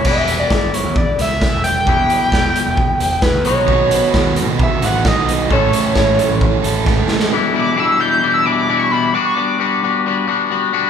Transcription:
<<
  \new Staff \with { instrumentName = "Analog synth lead" } { \time 4/4 \key e \dorian \tempo 4 = 132 e''8. d''8. cis''8 d''8 e''4 g''8~ | g''2. b'8 cis''8~ | cis''4. r8 e''8 fis''8 dis''4 | cis''2. r4 |
r8 d'''8 e'''16 e'''16 g'''8. e'''16 d'''8. cis'''16 b''8 | d'''16 cis'''16 d'''4. r2 | }
  \new Staff \with { instrumentName = "Distorted electric guitar" } { \time 4/4 \key e \dorian r1 | r1 | <dis b dis' fis'>2~ <dis b dis' fis'>8 <dis b dis' fis'>8 <dis b dis' fis'>4 | <e a cis' a'>2~ <e a cis' a'>8 <e a cis' a'>8 <e a cis' a'>4 |
r1 | r1 | }
  \new Staff \with { instrumentName = "Clean electric guitar" } { \clef bass \time 4/4 \key e \dorian <e, b, e g b e'>1 | <e, b, e g b e'>2.~ <e, b, e g b e'>8 <b, fis b dis' fis'>8~ | <b, fis b dis' fis'>2.~ <b, fis b dis' fis'>8 r8 | <a, e a cis' a'>1 |
<e, b, e g d' e'>8 <e, b, e g d' e'>8 <e, b, e g d' e'>8 <e, b, e g d' e'>8 <e, b, e g d' e'>8 <e, b, e g d' e'>8 <e, b, e g d' e'>8 <e, b, e g d' e'>8 | <g b d' fis'>8 <g b d' fis'>8 <g b d' fis'>8 <g b d' fis'>8 <g b d' fis'>8 <g b d' fis'>8 <g b d' fis'>8 <g b d' fis'>8 | }
  \new Staff \with { instrumentName = "Picked electric bass" } { \clef bass \time 4/4 \key e \dorian e,,4 g,,8. e,8 r16 cis,8. e,,8. | e,,8 r8 e,,8 r16 e,,8 r16 e,,8. e,16 b,,8~ | b,,4 dis,8. b,8 r16 a,,8. b,,8. | a,,8 r8 a,,8 r16 a,,8 r16 a,,8. fis,,8 r16 |
r1 | r1 | }
  \new DrumStaff \with { instrumentName = "Drums" } \drummode { \time 4/4 <cymc bd>8 hh8 <bd sn>8 hh8 bd8 <hh sn>8 <bd sn>8 hh8 | bd8 hh8 <bd sn>8 hh8 bd8 hh8 <bd sn>8 hh8 | bd8 hh8 <bd sn>8 hh8 bd8 <hh sn>8 <bd sn>8 hh8 | bd8 hh8 <bd sn>8 hh8 bd8 hh8 <bd sn>8 sn16 sn16 |
r4 r4 r4 r4 | r4 r4 r4 r4 | }
>>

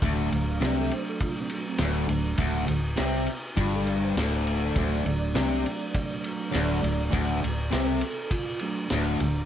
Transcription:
<<
  \new Staff \with { instrumentName = "Tonewheel organ" } { \time 4/4 \key d \mixolydian \tempo 4 = 101 r8 <e'' f''>8 d''16 a'16 c''16 a'16 f'16 c'16 d'16 c'16 <a d'>4~ | <a d'>4 r4 <e' f'>16 a'16 d''16 c''16 a'16 c''16 f''16 d''16 | c''16 d''16 d''2 r8 <cis'' d''>4~ | <cis'' d''>4 c''16 a'16 a'8 f'8 r4. | }
  \new Staff \with { instrumentName = "Tonewheel organ" } { \time 4/4 \key d \mixolydian <fis d'>1 | <fis a d'>8 r2. r8 | <fis a d'>1 | <fis a d'>8 r2 <fis a d'>8 r4 | }
  \new Staff \with { instrumentName = "Distorted electric guitar" } { \clef bass \time 4/4 \key d \mixolydian d,8 d,8 c8 r4. d,8 d,8 | d,8 d,8 c8 r8 g,4 d,4 | d,8 d,8 c8 r4. d,8 d,8 | d,8 d,8 c8 r4. d,8 d,8 | }
  \new Staff \with { instrumentName = "Fingered electric bass" } { \clef bass \time 4/4 \key d \mixolydian d,,8 d,,8 c,8 r4. d,,8 d,,8 | d,,8 d,,8 c,8 r8 g,,4 d,,4 | d,,8 d,,8 c,8 r4. d,,8 d,,8 | d,,8 d,,8 c,8 r4. d,,8 d,,8 | }
  \new DrumStaff \with { instrumentName = "Drums" } \drummode { \time 4/4 <bd cymr>8 cymr8 <cymr sn>8 cymr8 <bd cymr>8 cymr8 <cymr sn>8 cymr8 | <bd cymr>8 cymr8 <cymr sn>8 cymr8 <bd cymr>8 cymr8 <cymr sn>8 cymr8 | <bd cymr>8 cymr8 <cymr sn>8 cymr8 <bd cymr>8 cymr8 <cymr sn>8 cymr8 | <bd cymr>8 cymr8 <cymr sn>8 cymr8 <bd cymr>8 cymr8 <cymr sn>8 cymr8 | }
>>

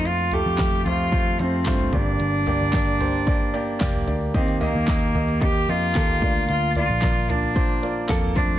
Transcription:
<<
  \new Staff \with { instrumentName = "Cello" } { \time 4/4 \key bes \major \tempo 4 = 112 f'8 g'4 f'4 c'4 d'8~ | d'2.~ d'8 r8 | c'8 bes4. g'8 f'4. | f'8 f'4 d'4. r8 d'8 | }
  \new Staff \with { instrumentName = "Grand piano" } { \time 4/4 \key bes \major <a f' c''>8 <a f' a'>8 <a f' g'>8 <a f' c''>8 <a f' c''>8 <a f' c''>8 <a f' c''>8 <bes g' d''>8~ | <bes g' d''>8 <bes g' d''>8 <bes g' d''>8 <bes g' c''>8 <bes g' d''>8 <bes g' d''>8 <bes g' d''>8 <bes g' d''>8 | <bes g' ees''>8 <bes g' ees''>8 <bes g' ees''>8 <bes g' ees''>8 <bes g' ees''>8 <bes g' ees''>8 <bes g' a'>8 <bes f' d''>8~ | <bes f' d''>8 <bes f' d''>8 <bes f' d''>8 <bes f' d''>8 <bes f' c''>8 <bes f' d''>8 <bes f' a'>8 <a f' c''>8 | }
  \new Staff \with { instrumentName = "Grand piano" } { \clef bass \time 4/4 \key bes \major r2. r8 g,8~ | g,4 r2. | ees4. r2 d8~ | d4 r2. | }
  \new Staff \with { instrumentName = "Picked electric bass" } { \clef bass \time 4/4 \key bes \major f,8. f,8. f,4 f,8 g,8 g,,8 | g,,8. g,,2~ g,,16 f,,8 d,8 | ees,8. ees,8. ees,4 f,8 ees,8 d,8 | d,8. bes,,2~ bes,,16 f,8 f,8 | }
  \new DrumStaff \with { instrumentName = "Drums" } \drummode { \time 4/4 hh16 hh16 <hh tomfh>8 <hc hh bd sn>8 <hh tomfh>16 hh16 <hh bd>8 hh8 <hc hh bd sn>16 tomfh16 <hh bd tomfh>8 | hh8 <hh tomfh>8 <hc hh bd sn>8 <hh tomfh>8 <hh bd>8 hh8 <hc hh bd sn>16 tomfh16 <hh tomfh>8 | <hh bd>16 hh16 <hh tomfh>8 <hc hh bd sn>8 <hh tomfh>16 hh16 <hh bd>8 hh8 <hc hh bd sn>16 tomfh16 <hh bd tomfh>8 | hh16 hh16 <hh tomfh>8 <hc hh bd sn>8 <hh tomfh>16 hh16 <hh bd>8 hh8 <hc hh bd sn>16 tomfh16 <hh bd tomfh>8 | }
>>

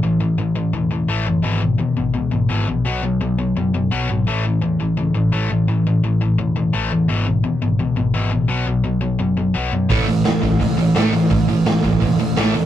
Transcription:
<<
  \new Staff \with { instrumentName = "Distorted electric guitar" } { \clef bass \time 4/4 \key e \major \tempo 4 = 170 r1 | r1 | r1 | r1 |
r1 | r1 | r1 | <a, e a>8 <a, e>8 <a, e>8 <a, e>8 <a, e>8 <a, e>8 <a, e a>8 <a, e>8 |
<a, e>8 <a, e>8 <a, e>8 <a, e>8 <a, e>8 <a, e>8 <a, e a>8 <a, e>8 | }
  \new Staff \with { instrumentName = "Overdriven electric guitar" } { \clef bass \time 4/4 \key e \major <a, e>8 <a, e>8 <a, e>8 <a, e>8 <a, e>8 <a, e>8 <a, e a>8 <a, e>8 | <e, b, e>8 <e, b,>8 <e, b,>8 <e, b,>8 <e, b,>8 <e, b,>8 <e, b, e>8 <e, b,>8 | <b, fis b>8 <b, fis>8 <b, fis>8 <b, fis>8 <b, fis>8 <b, fis>8 <b, fis b>8 <b, fis>8 | <a, e a>8 <a, e>8 <a, e>8 <a, e>8 <a, e>8 <a, e>8 <a, e a>8 <a, e>8 |
<a, e>8 <a, e>8 <a, e>8 <a, e>8 <a, e>8 <a, e>8 <a, e a>8 <a, e>8 | <e, b, e>8 <e, b,>8 <e, b,>8 <e, b,>8 <e, b,>8 <e, b,>8 <e, b, e>8 <e, b,>8 | <b, fis b>8 <b, fis>8 <b, fis>8 <b, fis>8 <b, fis>8 <b, fis>8 <b, fis b>8 <b, fis>8 | <a, e a>8 <a, e>8 <a, e>8 <a, e>8 <a, e>8 <a, e>8 <a, e a>8 <a, e>8 |
<a, e>8 <a, e>8 <a, e>8 <a, e>8 <a, e>8 <a, e>8 <a, e a>8 <a, e>8 | }
  \new Staff \with { instrumentName = "Picked electric bass" } { \clef bass \time 4/4 \key e \major a,,8 a,,8 a,,4 e,,4 a,,8 fis,,8 | gis,,4 dis,8 gis,,8 cis,8 gis,,8 gis,,8 bes,,8 | b,,8 b,,8 b,,4 fis,,4 b,,8 gis,,8 | a,,4 e,8 a,,8 cis,8 a,,8 a,,8 a,,8 |
a,,8 a,,8 a,,4 e,,4 a,,8 e,8 | gis,,4 dis,8 gis,,8 cis,8 gis,,8 gis,,8 a,,8 | b,,8 b,,8 b,,4 fis,,4 b,,8 fis,8 | a,,4 e,8 a,,8 cis,8 a,,8 a,,8 a,,8 |
a,,8 a,,8 a,,4 e,,4 a,,8 e,8 | }
  \new DrumStaff \with { instrumentName = "Drums" } \drummode { \time 4/4 r4 r4 r4 r4 | r4 r4 r4 r4 | r4 r4 r4 r4 | r4 r4 r4 r4 |
r4 r4 r4 r4 | r4 r4 r4 r4 | r4 r4 r4 r4 | <hho bd>8 hho8 <hho sn>8 <hho bd>16 bd16 <hho bd>8 hho8 <hho sn>8 hho8 |
<hho bd>8 hho8 <hho sn>8 <hho bd>16 bd16 <hho bd>8 hho8 <hho sn>8 hho8 | }
>>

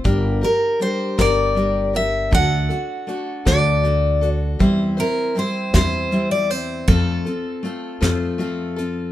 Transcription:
<<
  \new Staff \with { instrumentName = "Steel-string acoustic guitar" } { \time 6/8 \key g \dorian \tempo 4. = 53 r8 bes'8 c''8 d''4 e''8 | fis''4. d''4 r8 | r8 bes'8 c''8 c''8. d''16 c''8 | a'2 r4 | }
  \new Staff \with { instrumentName = "Steel-string acoustic guitar" } { \time 6/8 \key g \dorian <g d' g' bes'>8 <d' g' bes'>8 <g d' g' bes'>8 <g d' g' bes'>8 <g d' g' bes'>8 <d' g' bes'>8 | <d a d' fis' a'>8 <d' fis' a'>8 <a d' fis' a'>8 <d a d' fis' a'>8 <a d' fis' a'>8 <d' fis' a'>8 | <e g c' e' c''>8 <c' e' c''>8 <g c' e' c''>8 <e g c' e' c''>8 <g c' e' c''>8 <c' e' c''>8 | <f a c' f' a'>8 <c' f' a'>8 <a c' f' a'>8 <f a c' f' a'>8 <a c' f' a'>8 <c' f' a'>8 | }
  \new Staff \with { instrumentName = "Upright bass" } { \clef bass \time 6/8 \key g \dorian g,,8 r4 g,,4. | d,8 r4 d,4. | e,8 r4 e,4. | f,8 r4 f,4. | }
  \new DrumStaff \with { instrumentName = "Drums" } \drummode { \time 6/8 <hh bd>8 hh8 hh8 <hh bd sn>8 hh8 hh8 | <hh bd>8 hh8 hh8 <hh bd sn>8 hh8 hh8 | <hh bd>8 hh8 hh8 <hh bd sn>8 hh8 hh8 | <hh bd>8 hh8 hh8 <hh sn>8 hh8 hh8 | }
>>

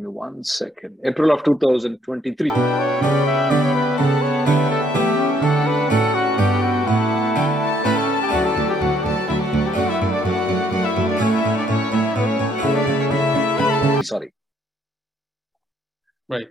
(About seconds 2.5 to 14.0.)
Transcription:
<<
  \new Staff \with { instrumentName = "Violin section" } { \time 3/4 \key d \major \tempo 4 = 125 << { g''2. | fis''4 e''2 | fis''4 fis''4 g''4 | fis''4 g''8 a''8 g''8 a''8 |
r2. | r2. | r2. | r2. | } \\ { r2. | r2. | r2. | r2 b''16 a''8 g''16 |
fis''16 a''8 g''16 fis''8 a''8 e''16 fis''8 g''16 | fis''16 e''8 d''16 fis''4 fis''16 e''8 d''16 | cis''16 e''8 d''16 cis''8 e''8 b'16 cis''8 fis''16 | e''16 d''8 cis''16 e''4 b''16 a''8 g''16 | } >> }
  \new Staff \with { instrumentName = "Violin section" } { \time 3/4 \key d \major g''4 b''2 | a''4 g''4 g''4 | fis''2. | a''2 a''8 r8 |
d''8 d''8 d''8 d''8 d''8 d''8 | d''8 d''8 d''8 d''8 d''8 d''8 | cis''8 cis''8 cis''8 cis''8 cis''8 cis''8 | e''8 e''8 e''8 e''8 e''8 e''8 | }
  \new Staff \with { instrumentName = "Trumpet" } { \time 3/4 \key d \major b'8 cis''8 d''8 e''8 d''16 cis''16 b'8 | a'8 cis''8 b'8 a'8 g'8. r16 | a'8 b'8 a'8 fis'8 g'8 fis'8 | e'2 b'16 a'8 g'16 |
fis'16 a'8 g'16 fis'8 a'8 e'16 fis'8 g'16 | fis'16 e'8 d'16 fis'4 fis'16 e'8 d'16 | cis'16 e'8 d'16 cis'8 e'8 b16 cis'8 fis'16 | e'16 d'8 cis'16 e'4 b'16 a'8 g'16 | }
  \new Staff \with { instrumentName = "Viola section" } { \time 3/4 \key d \major d'4 cis'4 b4~ | b2 a8 cis'8 | d'4 cis'4 b4 | a2 cis'8 r8 |
fis8 fis8 fis8 fis8 fis8 fis8 | a8 a8 a8 a8 a8 a8 | a8 a8 a8 a8 a8 a8 | a8 a8 a8 a8 a8 a8 | }
  \new Staff \with { instrumentName = "Harpsichord" } { \time 3/4 \key d \major r4 <b g'>4 <b g'>4 | r4 <a e' g'>4 <a e' g'>4 | r4 <a d' fis'>4 <b d'>4 | r4 <a d'>4 <a cis' e'>4 |
<a d' fis'>2. | <a d'>2. | <a cis' e'>2. | <a e'>2. | }
  \new Staff \with { instrumentName = "Harpsichord" } { \clef bass \time 3/4 \key d \major b,4 cis4 d4 | cis4 d4 e4 | d4 a,4 g,4 | a,4 d4 a,4 |
d,8 d,8 d,8 d,8 d,8 d,8 | fis,8 fis,8 fis,8 fis,8 fis,8 fis,8 | a,8 a,8 a,8 a,8 a,8 a,8 | cis8 cis8 cis8 cis8 cis8 cis8 | }
  \new Staff \with { instrumentName = "Cello section" } { \clef bass \time 3/4 \key d \major b,4 cis4 d4 | cis4 d4 e4 | d4 a,4 g,4 | a,4 d4 a,4 |
d,8 d,8 d,8 d,8 d,8 d,8 | fis,8 fis,8 fis,8 fis,8 fis,8 fis,8 | a,8 a,8 a,8 a,8 a,8 a,8 | cis8 cis8 cis8 cis8 cis8 cis8 | }
>>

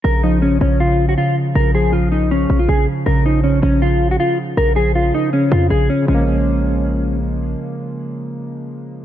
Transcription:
<<
  \new Staff \with { instrumentName = "Clean electric guitar" } { \time 4/4 \key bes \minor \tempo 4 = 159 bes'8 ees'8 des'8 des'8 f'8. ges'16 f'8 r8 | bes'8 aes'8 f'8 ees'8 des'8. f'16 aes'8 r8 | bes'8 ees'8 des'8 des'8 f'8. ges'16 f'8 r8 | bes'8 aes'8 f'8 ees'8 des'8 f'8 aes'8 des'8 |
des'2. r4 | r1 | }
  \new Staff \with { instrumentName = "Synth keys" } { \clef bass \time 4/4 \key bes \minor des8 f8 des4 des4 des4 | des8 f8 des4 des4 des4 | des8 f8 des4 des4 des4 | des8 f8 des4 des4 des4 |
<des f aes bes>1~ | <des f aes bes>1 | }
  \new Staff \with { instrumentName = "808-style bass" } { \clef bass \time 4/4 \key bes \minor bes,,4. bes,,4. r4 | bes,,2~ bes,,8 bes,,8 bes,,8 r8 | bes,,4. bes,,4. r4 | bes,,4. r4 f,8 bes,,8 r8 |
bes,,1 | r1 | }
>>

